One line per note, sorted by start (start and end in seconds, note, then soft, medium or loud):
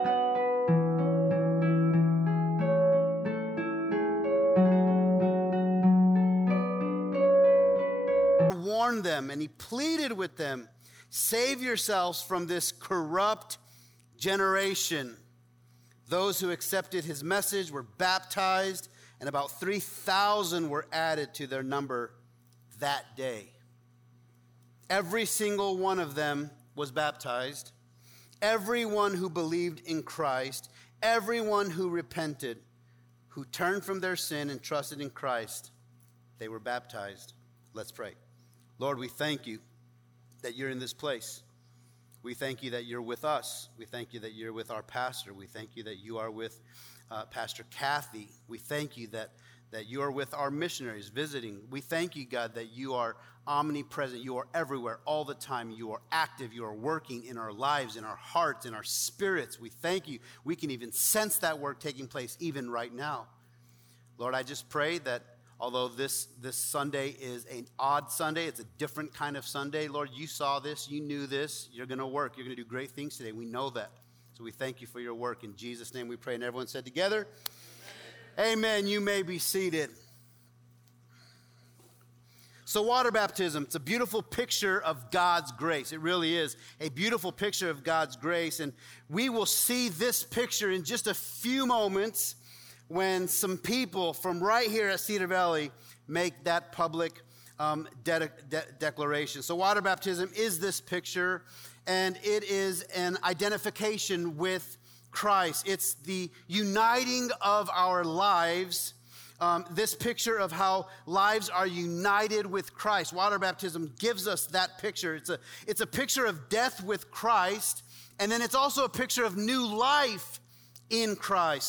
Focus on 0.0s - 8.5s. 0.00 1.04 D4 medium
0.00 2.18 F#4 medium
0.00 0.11 A4 medium
0.00 0.70 D5 medium
0.04 3.15 B3 medium
0.04 1.90 F#5 medium
0.35 2.40 B4 medium
0.68 1.29 E3 medium
0.98 2.92 C#4 medium
1.31 1.92 E3 medium
1.62 3.57 E4 medium
1.93 2.65 E3 medium
2.26 2.65 G#4 medium
2.59 3.24 A3 medium
2.59 4.24 C#5 medium
2.92 4.87 C#4 soft
3.25 3.91 A3 medium
3.25 3.98 A4 medium
3.57 6.18 E4 medium
3.91 4.71 A3 medium
3.91 4.65 G#4 medium
4.24 6.15 C#5 medium
4.56 5.19 F#3 medium
4.56 4.71 F#4 medium
4.65 6.21 G#4 medium
4.71 5.21 F#4 medium
4.87 6.56 C#4 medium
5.20 5.82 F#3 medium
5.20 5.52 F#4 medium
5.52 7.96 F#4 medium
5.83 6.54 F#3 medium
6.15 8.35 A4 medium
6.47 8.50 B3 medium
6.47 7.18 D5 medium
6.80 8.13 D4 medium
7.12 7.75 C#4 medium
7.12 8.07 C#5 medium
7.44 7.78 B4 medium
7.76 8.50 C#4 medium
7.76 8.50 B4 medium
8.07 8.50 C#5 medium
8.39 8.50 E3 medium
8.39 8.50 A4 medium